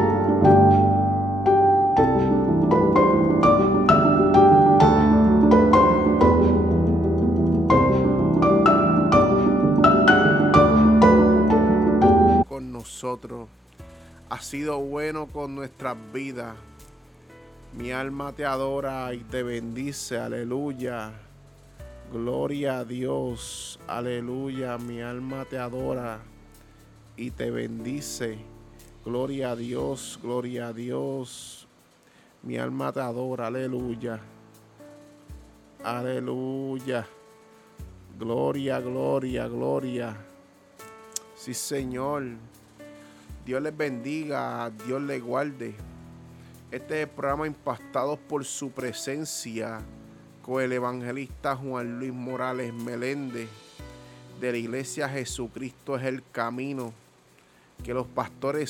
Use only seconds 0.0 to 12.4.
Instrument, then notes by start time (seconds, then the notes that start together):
felt piano
Already playing: G1 G2 D3 G3 A#3 D4 F4 A4 A#4 F5 A5 A#5
0.11 G3
0.28 D4
0.41 G2 D3 A3 D4 G5
0.45 G1 G4
1.46 G4 G5
1.97 C2 A4 A5
2.15 G3
2.31 D4
2.48 E3
2.63 D4
2.71 B4 B5
2.81 G3
2.96 D4 C5 C6
3.13 E3
3.30 D4
3.43 B1 D5 D6
3.58 G3
3.74 D4
3.89 D3 E5 E6
4.05 D4
4.19 G3
4.34 D4 G4 G5
4.51 D3
4.66 D4
4.80 D2 A4 A5
4.96 A3
5.11 D4
5.27 F#3
5.43 D4
5.51 B4 B5
5.73 D4 C5 C6
5.90 F#3
6.06 D4
6.21 E1 E2 B4 B5
6.39 G3
6.55 B3
6.71 E3
6.88 B3
7.04 G3
7.22 B3
7.38 E3
7.54 B3
7.70 C2 C5 C6
7.89 G3
8.04 D4
8.19 E3
8.36 D4
8.42 D5 D6
8.50 G3
8.66 D4 E5 E6
8.81 E3
8.97 D4
9.12 B1 D5 D6
9.30 G3
9.46 D4
9.63 D3
9.78 D4
9.84 E5 E6
9.93 G3
10.08 D4 F#5 F#6
10.25 D3
10.40 D4
10.54 D2 D5 D6
10.70 A3
10.85 D4
11.02 F#3 B4 B5
11.19 D4
11.35 A3
11.50 D4 A4 A5
11.68 F#3
11.87 D4
12.02 E1 E2 G4 G5
12.21 G3
12.39 B3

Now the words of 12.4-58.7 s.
con nosotros. Has sido bueno con nuestras vidas. Mi alma te adora y te bendice, aleluya. Gloria a Dios, aleluya. Mi alma te adora y te bendice. Gloria a Dios, gloria a Dios. Mi alma te adora, aleluya. Aleluya. Gloria, gloria, gloria. Sí, Señor. Dios les bendiga, Dios les guarde. Este programa Impactados por su presencia con el evangelista Juan Luis Morales Meléndez de la iglesia Jesucristo es el camino. Que los pastores